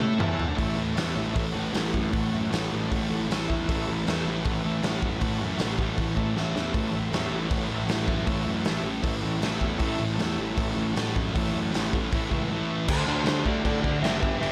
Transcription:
0.00 A2 A3 A4 E5, high tom
0.18 E2 E3 E4 A4 C#5 E5 A5, mid tom
0.39 floor tom
0.48 D2 D3 D4
0.55 A1 A2 E3 A3 A4 C#5 E5, kick, open hi-hat
0.76 A1 E3 A3
0.94 E2 A2 E3 A4 C#5 E5, open hi-hat
0.98 A3, snare
1.16 A1 E3 A3
1.31 A4 C#5 E5
1.35 A1 A2 E3, kick, open hi-hat
1.39 A3
1.51 A3 A4 C#5 F#5
1.56 A1 E3
1.70 A2 A4 C#5 F#5
1.74 A1 E3 A3, snare, open hi-hat
1.94 F#2, kick
2.09 A1 A2 E3 A4 C#5 F#5, open hi-hat
2.13 A3, kick
2.31 F#2 A3
2.36 E3
2.48 A1 A2 A4 C#5 F#5
2.53 E3 A3, snare, open hi-hat
2.71 A1 A3
2.75 E3
2.89 A1 A2 E3 A4 C#5 F#5, kick, open hi-hat
2.95 A3
3.10 A1 A3 A4 C#5 F#5
3.14 E3
3.28 A1 A2 E3 A4, open hi-hat
3.32 A3 C#5 E5, snare
3.49 E2, kick
3.67 A1 A2 E3 A4 C#5 E5, kick, open hi-hat
3.71 A3
3.87 A1 E3 A3
4.06 E2 A2 E3 A3 A4 C#5 E5, snare, open hi-hat
4.25 A1 A3
4.30 E3
4.44 A1 A2 E3 A3 A4 C#5 F#5, kick, open hi-hat
4.64 A1 E3 A3 A4 C#5 E5
4.83 A1 A2 E3 A4 C#5 F#5, snare, open hi-hat
4.87 A3
5.02 F#2, kick
5.18 A1 A2 A4 C#5 F#5, kick, open hi-hat
5.23 E3 A3
5.41 F#2 E3 A3
5.57 A1 A2 A4 C#5 F#5, snare, open hi-hat
5.63 E3 A3
5.70 snare
5.78 A1 A3, kick
5.82 E3
5.93 A1 A4 C#5 F#5
5.97 A2 E3, kick, open hi-hat
6.02 A3
6.15 A1 A3 A4 C#5 E5 A5, kick
6.20 E3
6.36 A1 A2 E3 A4 C#5 E5 F#5, snare
6.40 A3
6.51 E5
6.55 E2, snare
6.72 A1 A2 A4 C#5 E5, kick, open hi-hat
6.76 E3 A3
6.91 A1 A3
6.96 E3
7.11 E2 A2 E3 A3 A4 C#5 E5, snare, open hi-hat
7.29 A1 A3
7.33 E3
7.49 A1 A2 E3 A4 C#5 F#5, kick, open hi-hat
7.53 A3
7.69 A1 E3 A3 A4 C#5
7.73 E5
7.86 A1 A2 A4 C#5 F#5, open hi-hat
7.90 E3 A3, snare
8.07 F#2, kick
8.24 A1 A2 A4 C#5 E5, kick, open hi-hat
8.28 E3 A3
8.46 F#2 E3 A3
8.63 A1 A2 E3 A4 C#5 E5, snare, open hi-hat
8.69 A3
8.82 A1 A3
8.88 E3
9.02 A1 A2 E3 A4 C#5 E5, kick, open hi-hat
9.07 A3
9.22 A1 A3 A4 C#5 E5
9.26 E3
9.41 A1 A2 E3 A4 C#5 E5, snare, open hi-hat
9.46 A3
9.60 E2, kick
9.77 A1 A2 A4 C#5 E5, kick, open hi-hat
9.81 E3 A3
9.98 A1 A3
10.02 E3
10.13 A4 C#5 E5
10.19 E2 A2 E3 A3, snare, open hi-hat
10.38 A1 E3 A3
10.53 A2 A4 C#5 E5
10.57 A1 E3 A3, kick, open hi-hat
10.72 A3 A4 C#5 E5
10.77 A1 E3
10.91 A2 A4 C#5 F#5
10.96 A1 E3 A3, snare, open hi-hat
11.08 snare
11.16 F#2, kick
11.35 A1 A2 E3 A3 A4 C#5 E5, kick, open hi-hat
11.53 F#2 A3
11.57 E3
11.73 A1 A2 E3 A3 A4 C#5 F#5, snare, open hi-hat
11.93 A1 A3, kick
11.97 E3
12.11 A1 A2 E3 A3 A4 C#5 E5, kick, open hi-hat
12.31 C#2 E3 A3 A4 C#5 E5, kick
12.50 A2 E3 A3 A4 C#5 E5
12.88 D2 D3 A3 D4 F#4 A4 C5 D5, kick, crash
13.05 D2 D3 A3 D4 A4 C5
13.24 D2 D3 A3 D4 A4 C5, snare, crash
13.30 F#4 A4 C#5
13.45 D2 D3 A3 D4 A4 D5, kick
13.63 A2 D3 A3 D4 F#4 A4 D5, kick, crash
13.83 D2 D3 A3 D4 A4 D5, kick
14.02 F#1 D3 A3 D4 F#4 C5 D5 E5, snare, crash
14.06 A4
14.20 G1 G2 D3 G3 G4 B4 E5, kick
14.24 D5
14.41 G1 G2 D3 G3 B4 E5, crash

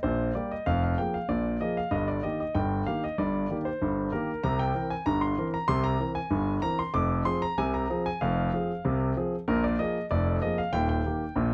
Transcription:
0.03 A#1 A#2 C5
0.35 G3 A#3 G4 D5
0.52 D#5
0.66 F1 F2 F5
0.84 F5
0.98 F3 A#3 G#4 G5
1.14 F5
1.29 A#1 A#2 D5
1.61 F3 A#3 G#4 D#5
1.77 F5
1.91 G1 G2 D#5
2.08 D5
2.23 D#3 A#3 G4 D#5
2.40 D#5
2.55 G1 G2 G5
2.86 D#3 A#3 G4 F5
3.04 D#5
3.18 G1 G2 D5
3.50 D#3 A#3 G4
3.65 C5
3.82 G1 G2
4.12 D#3 A#3 G4 A#4
4.43 C2 C3 A#5
4.59 G5
4.74 E3 C4 A#4
4.90 G#5
5.06 G1 G2 A#5
5.21 C6
5.38 E3 C4 A#4
5.54 A#5
5.68 C2 C3 C6
5.84 A#5
6.00 E3 C4 A#4
6.15 G#5
6.31 G1 G2
6.62 E3 C4 A#4 A#5
6.79 C6
6.94 F1 F2 D6
7.25 F3 C4 G#4 C6
7.42 A#5
7.58 C2 C3 G#5
7.74 A#5
7.90 F3 C4 G#4
8.06 G#5
8.21 F1 F2 F5
8.53 F3 C4 G#4
8.85 C2 C3
9.17 F3 C4 G#4
9.48 A#1 A#2 A#4
9.64 D5
9.79 F3 A#3 G#4 D#5
10.11 F1 F2 D5
10.42 F3 A#3 G#4 D#5
10.58 F5
10.73 D#1 D#2 G5
10.89 G5
11.06 D#3 A#3 G4
11.36 A#1 A#2

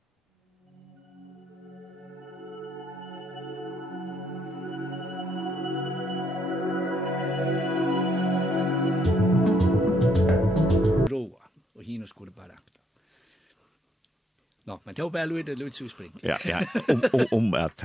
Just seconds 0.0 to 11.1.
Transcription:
0.24 F#3 F#5
0.56 C#3
1.18 A4
1.87 E4
5.39 B4
9.05 F#1 F#2 A4 E5, cabasa
9.19 A2
9.32 C#3
9.44 A3 A4, cabasa
9.59 F#2 B4, cabasa
9.73 A2
9.87 A3
10.01 B2, cabasa
10.14 F#2 A4, cabasa
10.28 F#2, percussion blips
10.42 A2
10.56 E3, cabasa
10.69 F#2, cabasa
10.83 A2, cabasa
10.97 C#3 G4

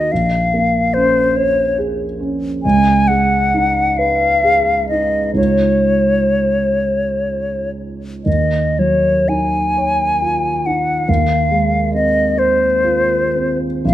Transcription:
Already playing: D#4 F#4 A#4 D#5
0.12 A#1 F5
0.54 A#3
0.94 C#4 C5
1.36 C5 C#5
1.78 G#4
2.20 C#4
2.63 C#2 G#5
3.08 G#3 F#5
3.54 D#4
3.98 B4 F5
4.44 G#4
4.89 D#4 D#5
5.33 C#2 G#3 D#4 F4 C#5
5.38 C#5
8.25 D#2 D#5
8.79 F#3 C#5
9.29 D#4 G#5
9.77 C#5
10.22 F4
10.66 D#4 F#5
11.08 D#2 F5
11.51 G#3
11.94 C4 D#5
12.38 C5
12.84 F4
13.35 C4
13.85 A#1 F5

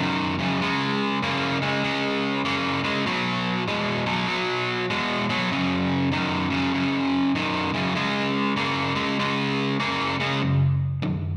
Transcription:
0.00 F#2 D#3
0.39 F#2 C#3
0.61 C#3 G#3
1.23 C#3 A#3
1.62 C#3 G#3
1.84 C#3 G#3
2.45 C#3 A#3
2.84 C#3 G#3
3.06 B2 F#3
3.68 B2 G#3
4.06 B2 F#3
4.28 B2 F#3
4.90 B2 G#3
5.29 B2 F#3
5.52 F#2 C#3
6.12 F#2 D#3
6.50 F#2 C#3
6.73 F#2 C#3
7.35 F#2 D#3
7.74 F#2 C#3
7.95 C#3 G#3
8.56 C#3 A#3
8.95 C#3 G#3
9.19 C#3 G#3
9.80 C#3 A#3
10.20 C#3 G#3
10.42 F#2 C#3
11.02 F#2 D#3

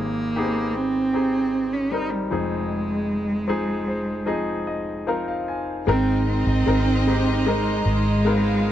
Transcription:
Already playing: G#1 G#2 C4 D#4 G4 G#4
0.00 A#3
0.36 B3 D#4 G4 G#4
0.43 C4
0.75 C4
1.13 C4 D#4 G4 G#4
1.73 C#4
1.91 G3 C4 D#4 A#4
2.13 G3
2.30 F1 F2 F3 G#3 C4 D#4 G#4
3.48 F3 C4 D#4 G#4
3.88 C5
4.26 F3 C4 D#4 G#4 D#5
4.67 D#5
5.07 F3 C4 D#4 A#4 F5
5.28 F5
5.48 G#5
5.87 G#1 G#2 G#3 C4 D#4 A#4 D#5 A#5 C6
6.29 C4
6.47 G#1
6.66 G#1 G#3 C4 D#4 A#4
7.07 G#3 C4 D#4 G4
7.46 G#3 C4 D#4 A#4
7.86 G#1 G#3
8.25 G#3 B3 D#4 F4 A#4 F5
8.32 C4

